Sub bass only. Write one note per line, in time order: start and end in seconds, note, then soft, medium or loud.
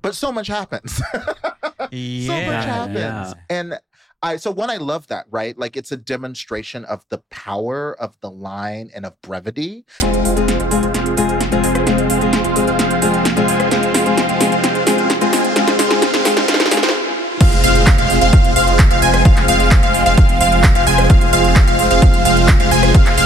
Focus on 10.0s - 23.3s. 10.02 10.23 F1 medium
10.25 10.58 F1 loud
10.60 10.81 F1 loud
10.83 10.92 F1 medium
10.94 11.15 F1 medium
11.18 11.50 F1 medium
11.52 11.61 F1 medium
11.64 11.84 F1 medium
11.87 12.08 F1 medium
12.10 12.42 F1 loud
12.44 12.65 F1 loud
12.68 12.77 F1 medium
12.79 13.00 F1 medium
13.02 13.34 F1 loud
13.37 13.46 F1 medium
13.48 13.69 F1 loud
13.71 13.92 F1 medium
13.94 14.27 F1 loud
14.29 14.50 F1 loud
14.52 14.61 F1 medium
14.64 14.84 F1 medium
14.87 15.19 F1 medium
15.21 15.31 F1 loud
15.33 15.54 F1 loud
15.56 15.77 F1 medium
15.79 16.11 F1 loud
16.14 16.34 F1 loud
16.37 16.46 F1 medium
16.48 16.81 F1 loud
16.83 16.92 F1 medium
17.41 17.61 F1 medium
17.64 17.96 F1 loud
17.98 18.19 F1 loud
18.21 18.31 F1 medium
18.33 18.54 F1 loud
18.56 18.88 F1 loud
18.91 19.00 F1 loud
19.02 19.23 F1 loud
19.25 19.46 F1 medium
19.48 19.81 F1 loud
19.83 20.04 F1 loud
20.06 20.15 F1 loud
20.18 20.38 F1 loud
20.41 20.73 F1 loud
20.75 20.84 F1 loud
20.87 21.08 F1 loud
21.10 21.31 F1 loud
21.33 21.65 F1 loud
21.68 21.88 F1 loud
21.91 22.00 F1 medium
22.02 22.23 F1 loud
22.25 22.58 F1 loud
22.60 22.69 F1 loud
22.71 22.92 F1 loud
22.95 23.15 F1 medium
23.18 23.25 F1 loud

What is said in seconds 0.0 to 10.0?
but so much happens. Yeah. so much happens. yeah. And I so one, I love that, right? Like it's a demonstration of the power of the line and of brevity.